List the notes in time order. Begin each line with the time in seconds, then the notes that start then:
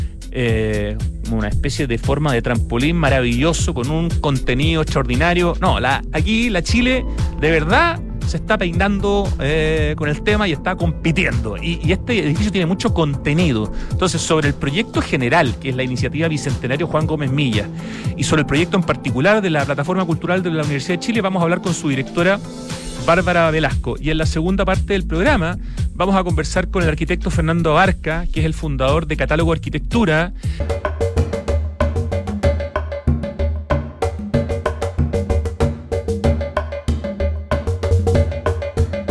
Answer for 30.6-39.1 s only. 30.69 bombo rim, cowbell, djembe slap
30.85 bombo rim, djembe slap, djembe tone
31.01 cowbell, djembe tone, high conga
31.16 bombo rim, bombo low, djembe tone, high conga, low conga
31.33 cowbell, djembe slap, high conga
31.48 cowbell, djembe slap, djembe tone, djembe bass
31.65 bombo rim, high conga
31.80 bombo rim, bombo low, cowbell, djembe bass, low conga
31.96 djembe tone, djembe bass, low conga
32.12 bombo rim, cowbell, djembe slap, djembe tone, high conga
32.27 djembe slap, high conga
32.43 bombo low, cowbell, djembe slap, high conga, low conga, djembe bass
32.60 cowbell
32.76 bombo rim, djembe slap, djembe tone
32.92 cowbell
33.07 bombo low, low conga
33.23 bombo rim, cowbell, high conga
33.39 bombo rim, cowbell, djembe tone, high conga, djembe bass
33.55 bombo rim, djembe slap, high conga
33.70 bombo rim, bombo low, cowbell, djembe slap, low conga
34.02 cowbell, djembe slap, djembe tone
34.19 high conga
34.34 bombo low, cowbell, high conga, djembe tone, low conga, djembe bass
34.49 cowbell, djembe tone
34.66 bombo rim, djembe slap, djembe tone
34.82 cowbell, djembe slap
34.98 bombo low, low conga
35.13 bombo rim, cowbell, high conga, djembe tone
35.29 bombo rim, cowbell, djembe tone, high conga, djembe bass
35.45 bombo rim, djembe slap, high conga
35.60 bombo low, cowbell, djembe slap, low conga
35.92 cowbell, djembe tone
35.93 djembe tone
36.08 djembe tone, high conga
36.24 bombo low, cowbell, djembe slap, high conga, low conga, djembe bass
36.41 cowbell
36.57 bombo rim, djembe slap, djembe tone
36.72 cowbell
36.88 bombo low, low conga
37.04 bombo rim, cowbell, high conga
37.20 bombo rim, cowbell, djembe tone, high conga, djembe bass
37.36 bombo rim, djembe slap, high conga
37.51 bombo rim, bombo low, cowbell, djembe slap, low conga
37.67 djembe tone
37.83 cowbell, djembe slap, djembe tone
37.91 djembe bass
37.99 high conga
38.07 djembe tone
38.15 bombo low, cowbell, djembe slap, high conga, djembe tone, low conga, djembe bass
38.31 bombo rim, cowbell
38.46 bombo rim, djembe slap, djembe tone
38.62 bombo rim, cowbell, djembe slap
38.77 bombo rim, bombo low, djembe slap, djembe tone, high conga, low conga
38.93 cowbell, high conga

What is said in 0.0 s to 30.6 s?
eh, una especie de forma de trampolín maravilloso con un contenido extraordinario. No, la, aquí la Chile de verdad se está peinando eh, con el tema y está compitiendo. Y, y, este edificio tiene mucho contenido. Entonces, sobre el proyecto general, que es la iniciativa Bicentenario Juan Gómez Milla, y sobre el proyecto en particular de la Plataforma Cultural de la Universidad de Chile, vamos a hablar con su directora Bárbara Velasco. Y en la segunda parte del programa vamos a conversar con el arquitecto Fernando Abarca, que es el fundador de Catálogo Arquitectura,